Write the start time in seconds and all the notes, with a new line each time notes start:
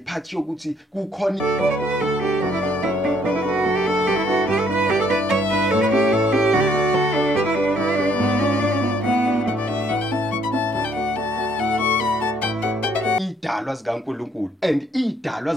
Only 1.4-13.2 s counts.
Already playing: D2 D3 D5
1.40 D4 F#4 A4
1.60 D2 D3 B4 D5
1.71 C#5
1.80 D4 F#4 A4 B4
2.00 D2 D3 A4
2.22 D4 F#4 G4 A4
2.42 F#1 F#2 F#4 D5
2.52 E4
2.62 D4 F#4 A4
2.83 F#1 F#2 E4 C#5
3.04 D4 F#4 A4
3.24 F#1 F#2 D4 B4
3.35 E4
3.45 D4 F#4 A4
3.66 F#1 F#2 A4
3.77 G4
3.87 D4 F#4 A4
4.07 G1 G2 G4
4.18 E4
4.28 D4 E4 F#4 B4
4.47 G1 G2 G4 B4
4.59 A4
4.69 D4 E4 B4
4.88 G1 G2 G4 D5
5.00 A4
5.10 D4 E4 B4
5.30 G1 G2 C#5 E5
5.50 D4 E4 B4
5.71 A1 A2 A4 C#5
5.82 B4
5.92 C#4 E4 G4 A4
6.12 A1 A2 A4
6.32 C#4 E4 G4 A4
6.53 D2 D3 F#4 D5
6.60 G4
6.67 F#4
6.74 D4 F#4 A4
6.94 D2 D3 A4
7.15 D4 F#4 A4
7.35 G1 G2 G4 B4
7.46 E4
7.55 D4 G4 B4
7.76 G1 G2 E4 D5
7.96 D4 G4 B4
8.17 G#1 G#2 B3
8.39 C#4 D4 F4 D5
8.60 G#1 G#2 D4
8.72 C#4
8.82 B3 D4 F4 D5
9.03 A1 A2 B3 F#5
9.26 D4 F#4 D5
9.46 A1 A2 A3 F#5
9.58 D5
9.68 D4 F#4 D5 E5
9.90 A1 A2 F#5
10.01 G5
10.12 C#4 E4 E5 A5
10.32 A1 A2 C#6
10.43 B5
10.53 C#4 E4 E5 A5
10.75 D2 D4 A5
10.85 G5
10.94 A3 F#4 D5 F#5
11.16 A3 F#4 D5 A5
11.37 A3 F#4 D5
11.58 A2 A4 F#5
11.79 A3 F#4 D5 C#6
12.00 A3 F#4 D5 B5
12.21 A3 F#4 D5 A5
12.42 A1 E4 G5
12.62 A3 G4 C#5 F#5
12.83 A3 F#4 G4 C#5 G5
12.95 E5
13.04 A3 G4 C#5 F#5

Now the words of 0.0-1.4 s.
part yokuthi kukhona